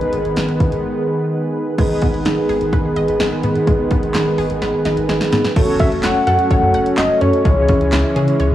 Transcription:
Already playing: D#3 G#3 B3 D#4 G#4 B4
0.01 closed hi-hat
0.13 G#1, closed hi-hat
0.25 G#1, closed hi-hat
0.36 G#1, snare, closed hi-hat
0.49 closed hi-hat
0.60 G#2, kick, closed hi-hat
0.72 closed hi-hat
1.78 G#1 D#3 G#3 B3 D#4 G#4 B4, kick, closed hi-hat, crash
2.02 G#1 B3, kick, closed hi-hat
2.14 G#1, closed hi-hat
2.25 G#1 D#4, snare, closed hi-hat
2.49 G#1 G#4, open hi-hat
2.61 G#1, closed hi-hat
2.73 G#1 B4, kick, closed hi-hat
2.96 G#1 D#5, closed hi-hat
3.08 G#1, closed hi-hat
3.20 G#1 G#3, snare, closed hi-hat
3.43 G#2 B3, closed hi-hat
3.55 closed hi-hat
3.67 G#1 G#3, kick, closed hi-hat
3.91 G#1 B3, kick, closed hi-hat
4.03 G#1, closed hi-hat
4.14 G#1 D#4, snare, clap, closed hi-hat
4.38 G#1 G#4, open hi-hat
4.50 G#1, closed hi-hat
4.62 G#1 B4, snare, closed hi-hat
4.85 G#1 D#5, snare, closed hi-hat
4.97 G#1, closed hi-hat
5.09 G#1 G#3, snare, closed hi-hat
5.21 snare
5.32 G#2 B3, snare, closed hi-hat
5.44 snare, closed hi-hat
5.56 F#1 F#3 A3 C#4 F#4 A4 C#5, kick, closed hi-hat, crash
5.68 F#1
5.80 C#4 E5, kick, closed hi-hat
5.92 F#1, closed hi-hat
6.03 F#1 F#4 F#5, snare, clap, closed hi-hat
6.27 F#2 A4 F#5, closed hi-hat
6.39 closed hi-hat
6.51 F#1 C#5, kick, closed hi-hat
6.63 F#2
6.74 F#1 F#5, closed hi-hat
6.86 closed hi-hat
6.98 F#1 D#5, snare, clap, closed hi-hat
7.21 F#2 C#4 C#5, closed hi-hat
7.33 closed hi-hat
7.45 C#2 E3 G#3 E4 G#4 C#5, kick, closed hi-hat
7.57 C#2
7.69 C#4, kick, closed hi-hat
7.81 C#2, closed hi-hat
7.92 C#2 E4, snare, clap, closed hi-hat
8.16 C#3 G#4, closed hi-hat
8.28 closed hi-hat
8.40 C#2 C#5, closed hi-hat

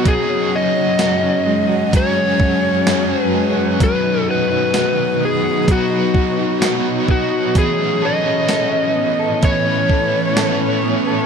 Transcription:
Already playing: F#3 B3 D#4 F#4
0.04 F#2 F#3 C#4 F#4 G#4, kick, closed hi-hat
0.08 G#4
0.29 C#4
0.52 F#4 D#5
0.76 C#4
0.99 F#4, snare, closed hi-hat, tambourine
1.23 C#4
1.46 G#3
1.69 F#4
1.92 F#3 C#4 F#4 G#4, kick, closed hi-hat
1.97 C#5
2.16 C#4
2.39 F#4, kick
2.63 C#4
2.86 F#3 C#4 F#4 G#4, snare, closed hi-hat, tambourine
3.10 C#4
3.22 B4
3.33 G#3
3.56 F#4
3.79 B2 D#3 F#3 B3 D#4 B4, kick, closed hi-hat
3.83 D#4 B4
4.03 D#4
4.26 F#4
4.31 B4
4.50 D#4
4.73 F#4, snare, closed hi-hat, tambourine
4.97 D#4
5.20 B3
5.25 G#4
5.43 F#4
5.67 F#3 B3 D#4 B4 C#5, kick, closed hi-hat
5.71 F#4
5.90 D#4
6.14 F#4, kick
6.37 D#4
6.60 F#3 B3 D#4 F#4 B4, snare, closed hi-hat, tambourine
6.85 D#4
7.08 B3 F#4, kick
7.31 F#4
7.54 A2 E3 A3 C#4 E4 B4, kick, closed hi-hat
7.59 G#4
7.79 C#4
8.02 C#4 E4 A4 B4 D#5
8.26 C#4
8.48 A4, snare, closed hi-hat, tambourine
8.72 C#4
8.96 B3
9.19 A4
9.41 E3 A3 C#4 E4 B4 C#5, kick, closed hi-hat
9.66 C#4
9.89 A4, kick
10.13 C#4
10.36 A3 C#4 E4 A4 B4, snare, closed hi-hat, tambourine
10.60 C#4
10.84 B3
11.07 A4

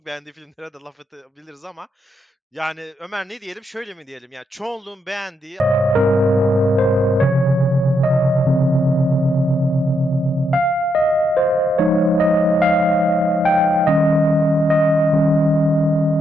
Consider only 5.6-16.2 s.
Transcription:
Already playing: G#2 C3 G3 C5 C#5 D#5 F5
5.95 G#2 G3 C4 A#4
6.78 C5
7.20 C3 C#3 F3 C#5
8.03 D#5
8.46 C#3 F3 C4
10.53 F5
10.95 D#5
11.37 C5
11.78 F3 G#3 D#4 C#5
12.20 D#5
12.62 F5
13.45 G5
13.87 D#3 G3 C#4 D#5
14.70 D#5
15.13 D#3 G3 C#4

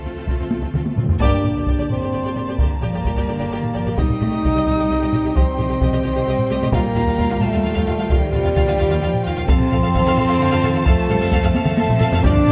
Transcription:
Already playing: F3 A3 F4 A4 C5
0.04 D2 C4 F4
0.12 D2 D3
0.18 D3 C4 F4
0.27 D2 D3 C4 F4, taiko
0.35 D2 D3
0.41 D3 C4 F4
0.50 D2 D3 C4 F4, taiko high
0.58 D2 D3
0.62 D3 C4 F4, taiko high
0.73 D2 D3 C4 F4, taiko mid
0.81 D3
0.86 D3, taiko high
0.96 D2 D3 C4 F4, taiko low-mid
1.04 D3
1.09 D2 D3 C4 F4, taiko low
1.20 G1 G3 A#3 D4 G4 D5 A5 D6, taiko
1.32 taiko low-mid
1.44 G1 G4 D5, taiko low-mid
1.55 G1 G4 D5
1.66 G1 G4 D5, taiko
1.78 G1 G4 D5
1.89 G1 C4 G4 D5 C6, taiko low-mid
2.01 G1 G4 D5
2.12 G1 G4 D5
2.23 G1 G4 D5
2.35 G1 G4 D5, taiko low-mid
2.47 G1 G4 D5
2.58 G1 D3 A#3 G4 D5 A#5, taiko
2.81 G1 F3 G4 D5, taiko low-mid
2.92 G1 G4 D5
3.04 G1 G3 G4 D5, taiko
3.16 G1 G4 D5
3.28 G1 D3 G4 D5
3.38 G1 G4 D5
3.50 G1 D#3 G4 D5
3.63 taiko low-mid
3.74 G1 F3 G4 D5
3.86 G1 G4 D5, taiko low-mid
3.97 C2 G3 C4 D#4 G4 D#5 G5 D#6, taiko
4.10 taiko low-mid
4.20 C2 A3 G4 D#5, taiko low-mid
4.32 C2 G4 D#5
4.43 C2 G3 G4 D#5, taiko
4.55 C2 G4 D#5
4.66 C2 G4 D#5, taiko low-mid
4.79 C2 G4 D#5
4.90 C2 G4 D#5
5.01 C2 G4 D#5
5.13 C2 G4 D#5, taiko low-mid
5.24 C2 G4 D#5
5.35 C2 F3 C4 G4 D#5 C6, taiko
5.59 C2 G4 D#5, taiko low-mid
5.70 C2 G4 D#5
5.81 C2 G4 D#5, taiko
5.92 C2 G4 D#5
6.04 C2 D#3 C4 G4 D#5 C6
6.16 C2 G4 D#5
6.27 C2 G3 G4 D#5
6.38 taiko low-mid
6.50 C2 A3 G4 D#5
6.61 C2 G4 D#5, taiko low-mid
6.71 D#2 A#2 F3 G3 A#3 F4 F5 A#5, taiko
6.83 taiko low-mid
6.95 D#2 F4 F5, taiko low-mid
7.06 D#2 F4 F5
7.17 D#2 F4 F5, taiko
7.29 D#2 F4 F5
7.41 D#2 A3 F4 F5 A5, taiko low-mid
7.52 D#2 F4 F5
7.64 D#2 F4 F5
7.74 D#2 F4 F5
7.87 D#2 F4 F5, taiko low-mid
7.98 D#2 F4 F5
8.10 D#2 D#3 G3 F4 F5 G5, taiko
8.32 D#2 C3 F4 F5, taiko low-mid
8.43 D#2 F4 F5
8.56 D#2 D3 F4 F5, taiko
8.67 D#2 F4 F5
8.79 D#2 D#3 F4 F5
8.90 D#2 F4 F5
9.02 D#2 F3 F4 F5
9.14 taiko low-mid
9.25 D#2 D#3 F4 F5
9.36 D#2 F4 F5, taiko low-mid
9.48 F2 C3 C4 A4 F5 A5 C6, taiko
9.60 taiko low-mid
9.71 F2 F3 A4 F5, taiko low-mid
9.83 F2 A4 F5
9.95 F2 D#3 A4 F5, taiko
10.06 F2 A4 F5
10.17 F2 F3 A4 F5, taiko low-mid
10.28 F2 A4 F5
10.39 F2 D3 A4 F5
10.51 F2 A4 F5
10.63 F2 D#3 A4 F5, taiko low-mid
10.74 F2 A4 F5
10.85 F2 F3 A3 A4 F5 A5, taiko
11.09 F2 G3 A4 F5, taiko low-mid
11.20 F2 A4 F5
11.31 F2 F3 A4 F5, taiko
11.43 F2 A4 F5
11.54 F2 A3 A4 F5 A5, taiko high
11.65 F2 A4 F5, taiko mid
11.77 F2 A4 F5, taiko high
11.89 taiko low-mid
11.99 F2 A4 F5, taiko low-mid
12.12 F2 A4 F5, taiko low
12.23 G2 D3 D4 G4 D5 A5 D6, taiko
12.35 taiko low-mid
12.47 G2 G4, taiko low-mid

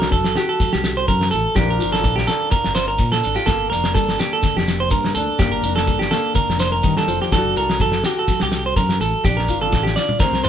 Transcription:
Already playing: C2 D4 F#4 A4 A#4
0.02 snare
0.11 F#1 D4 A4, kick, shekere
0.24 snare
0.36 F#4 G4, snare, shekere
0.49 A4
0.60 F#3, kick, shekere
0.73 C2 G4, snare
0.84 snare, shekere
0.97 C5
1.08 F#2 A#4, muted steel-string acoustic guitar stroke, kick, shekere
1.21 snare
1.31 A1 A4, shekere
1.55 A#1 A#2 F3 D4 F4 G4 A#4, kick, snare, shekere
1.70 A#4
1.80 G1 F4, shekere
1.92 A4, snare
2.04 A#1, muted steel-string acoustic guitar stroke, kick, shekere
2.16 G4, snare
2.27 D4 A4, snare, shekere
2.51 A#2 A#4, kick, shekere
2.64 G1, snare
2.75 C5, snare, shekere
2.88 A#4
2.98 A#2, kick, shekere
3.12 A4, snare
3.23 G#1 D4, shekere
3.35 F4 G4, snare
3.46 G1 G2 A#3 A4, kick, snare, shekere
3.70 F1 D4 A#4, snare, shekere
3.84 snare
3.94 G1 G3 A4, kick, shekere
4.09 snare
4.19 A#3 G4, snare, shekere
4.33 A4
4.42 D3, kick, snare, shekere
4.57 F1 G4, snare
4.67 snare, shekere
4.80 C5
4.90 G2 G3 A#4, kick, shekere
5.04 snare
5.15 D2 D4 A4, shekere
5.39 G1 G2 A#3 G4, kick, snare, shekere
5.52 A#4
5.63 F1 D4, shekere
5.76 A4, snare
5.87 G1 G3, kick, shekere
5.99 G4, snare
6.11 A#3 A4, snare, shekere
6.34 D3 A#4, kick, shekere
6.49 F1, snare
6.60 C5, snare, shekere
6.72 A#4
6.83 G2 D#3, kick, shekere
6.97 A4, snare
7.07 F1 F3, shekere
7.22 G4, snare
7.32 F#1 F#3 D4 F#4 A4, kick, snare, shekere
7.56 C2 A4 A#4, shekere
7.70 snare
7.79 F#1 D4 A4, kick, shekere
7.92 snare
8.04 F#4 G4, snare, shekere
8.19 A4
8.28 F#3, kick, shekere
8.40 C2 G4, snare
8.52 snare, shekere
8.66 C5
8.76 F#2 D4 A#4, kick, shekere
8.89 snare
9.00 A1 A4, shekere
9.24 A#1 A#2 D4 G4, kick, high tom, shekere
9.37 A#4, snare
9.48 G1 F4, kick, shekere
9.61 A4, high tom
9.72 A1 F3, kick, snare, shekere
9.83 G4, snare
9.96 D4 D5, snare, shekere
10.09 mid tom
10.19 D2 D3 C4 A#4, kick, snare, shekere
10.33 C2, snare
10.44 C5, mid tom, shekere

